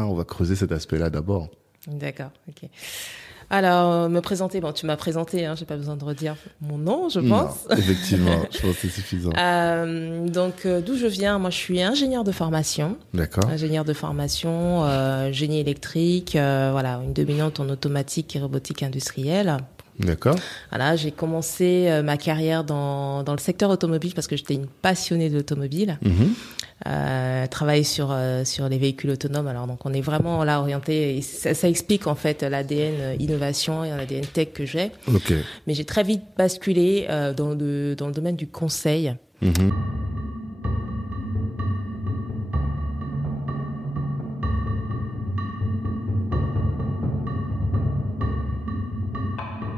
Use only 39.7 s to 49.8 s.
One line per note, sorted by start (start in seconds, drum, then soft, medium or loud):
39.70 taiko low-mid medium
39.70 taiko mid loud
39.70 taiko high medium
39.70 high woodblock medium
39.93 taiko medium
39.93 taiko high soft
40.05 taiko high medium
40.16 taiko high medium
40.16 high woodblock soft
40.40 taiko high soft
40.52 taiko high medium
40.63 taiko loud
40.63 taiko low-mid loud
40.63 taiko high medium
40.63 high woodblock soft
40.88 taiko high medium
40.88 high woodblock soft
41.00 taiko high medium
41.12 taiko low-mid medium
41.12 taiko high medium
41.12 high woodblock soft
41.23 taiko low-mid medium
41.35 taiko low-mid loud
41.35 taiko high medium
41.48 taiko high soft
41.59 taiko low-mid medium
41.59 taiko high medium
41.59 high woodblock soft
41.83 taiko high medium
41.94 taiko low-mid medium
41.94 taiko high medium
42.06 taiko low-mid medium
42.06 taiko high medium
42.06 high woodblock soft
42.29 taiko low-mid medium
42.29 taiko high medium
42.42 taiko high medium
42.53 taiko medium
42.53 taiko mid medium
42.53 taiko high medium
42.53 high woodblock soft
42.77 taiko high soft
42.77 high woodblock soft
42.89 taiko high medium
43.01 taiko mid medium
43.01 taiko high medium
43.01 high woodblock soft
43.13 taiko mid medium
43.25 taiko mid loud
43.25 taiko high medium
43.48 taiko mid medium
43.48 taiko high medium
43.48 high woodblock medium
43.72 taiko high medium
43.84 taiko mid medium
43.84 taiko high medium
43.96 taiko mid loud
43.96 taiko high medium
43.96 high woodblock soft
44.20 taiko mid loud
44.20 taiko high soft
44.31 taiko high medium
44.42 taiko medium
44.42 taiko low-mid medium
44.42 taiko high medium
44.42 high woodblock medium
44.54 taiko low-mid medium
44.66 taiko low-mid loud
44.66 taiko high soft
44.66 high woodblock soft
44.78 taiko high medium
44.90 taiko low-mid loud
44.90 taiko high medium
44.90 high woodblock soft
45.13 taiko low-mid medium
45.13 taiko high medium
45.26 taiko low-mid medium
45.26 taiko high medium
45.38 taiko high medium
45.38 high woodblock medium
45.61 taiko low-mid medium
45.61 taiko high medium
45.73 taiko high medium
45.84 taiko low-mid loud
45.84 taiko high medium
45.84 high woodblock soft
46.08 taiko low-mid loud
46.08 taiko high medium
46.21 taiko high medium
46.32 taiko loud
46.32 taiko low-mid loud
46.32 taiko mid loud
46.32 taiko high medium
46.32 high woodblock medium
46.56 taiko low-mid loud
46.56 taiko mid loud
46.56 taiko high medium
46.56 high woodblock soft
46.69 taiko high medium
46.79 taiko low-mid medium
46.79 taiko mid loud
46.79 taiko high medium
46.79 high woodblock soft
47.03 taiko medium
47.03 taiko low-mid loud
47.03 taiko mid loud
47.03 taiko high medium
47.15 taiko high medium
47.27 taiko low-mid medium
47.27 taiko mid medium
47.27 taiko high medium
47.27 high woodblock soft
47.50 taiko medium
47.50 taiko low-mid medium
47.50 taiko mid medium
47.50 taiko high medium
47.62 taiko low-mid medium
47.62 taiko mid medium
47.62 taiko high medium
47.73 taiko low-mid loud
47.73 taiko mid loud
47.73 taiko high medium
47.73 high woodblock soft
47.85 taiko low-mid medium
47.85 taiko mid medium
47.98 taiko high medium
48.09 taiko high medium
48.21 taiko loud
48.21 taiko low-mid loud
48.21 taiko high medium
48.21 high woodblock medium
48.56 taiko high medium
48.68 taiko low-mid medium
48.68 taiko high medium
48.68 high woodblock soft
48.80 taiko low-mid medium
48.91 taiko low-mid medium
48.91 taiko high medium
49.02 taiko low-mid medium
49.02 taiko high medium
49.14 taiko low-mid loud
49.14 taiko high medium
49.14 high woodblock medium
49.38 taiko rim medium
49.38 high woodblock soft
49.50 taiko high medium
49.62 taiko low-mid loud
49.62 taiko high medium
49.62 high woodblock soft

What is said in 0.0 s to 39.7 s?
On va creuser cet aspect-là d'abord. D'accord, ok. Alors, euh, me présenter, bon, tu m'as présenté, hein, j'ai pas besoin de redire mon nom, je pense. Non, effectivement, je pense que c'est suffisant. Euh, donc, euh, d'où je viens Moi, je suis ingénieur de formation. D'accord. Ingénieur de formation, euh, génie électrique, voilà, une dominante en automatique et robotique industrielle. D'accord. Voilà, j'ai commencé ma carrière dans, dans le secteur automobile parce que j'étais une passionnée de l'automobile. Mhm. Euh, travailler sur euh, sur les véhicules autonomes. Alors donc on est vraiment là orienté. Et ça, ça explique en fait l'ADN euh, innovation et l'ADN tech que j'ai. Ok. Mais j'ai très vite basculé euh, dans le dans le domaine du conseil, Mhm.